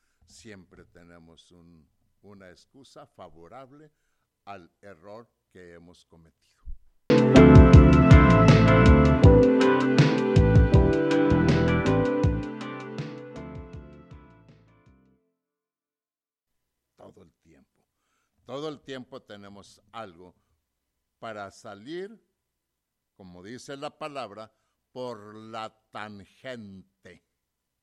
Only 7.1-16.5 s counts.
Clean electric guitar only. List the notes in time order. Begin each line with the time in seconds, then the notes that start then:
7.17 muted clean electric guitar stroke
7.35 D4 E4 F4 C5
8.10 D4 E4 F4 C5
8.67 D4 E4 F4 C5
9.60 C4 D4 G4 B4
9.98 muted clean electric guitar stroke
10.17 muted clean electric guitar stroke
10.55 muted clean electric guitar stroke
11.11 D4 E4 G4 B4
11.67 D4 E4 G4 D5
11.86 C4 D4 G4 B4
12.61 C4 D4 G4 D5
12.98 muted clean electric guitar stroke
13.18 muted clean electric guitar stroke
13.36 D4 E4 F4 C5
14.10 D4 E4 F4 B4
14.67 D4 E4 F4 D5